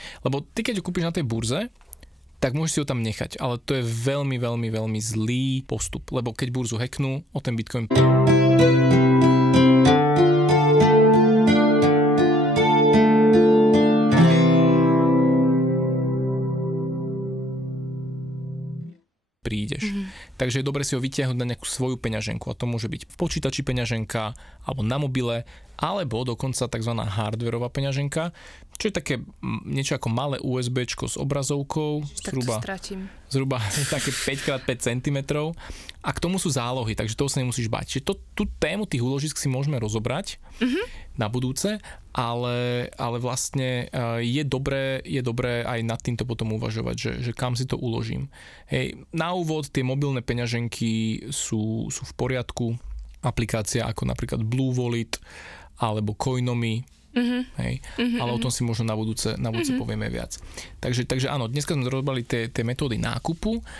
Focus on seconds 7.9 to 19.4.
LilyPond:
\new Staff \with { instrumentName = "Steel-string acoustic guitar" } { \time 6/8 \key c \major \tempo 4. = 52 <c g c' e' b'>8 e'8 b'8 g8 e'8 c'8 | d8 f'8 a'8 a8 f'8 d'8 | d8 f'8 a'8 a8 f'8 d'8 | <c e g c' e' b'>2.~ |
<c e g c' e' b'>2. | }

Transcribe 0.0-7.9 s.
Lebo ty, keď ho kúpiš na tej burze, tak môžeš si ho tam nechať. Ale to je veľmi, veľmi, veľmi zlý postup, lebo keď burzu hacknú, o ten bitcoin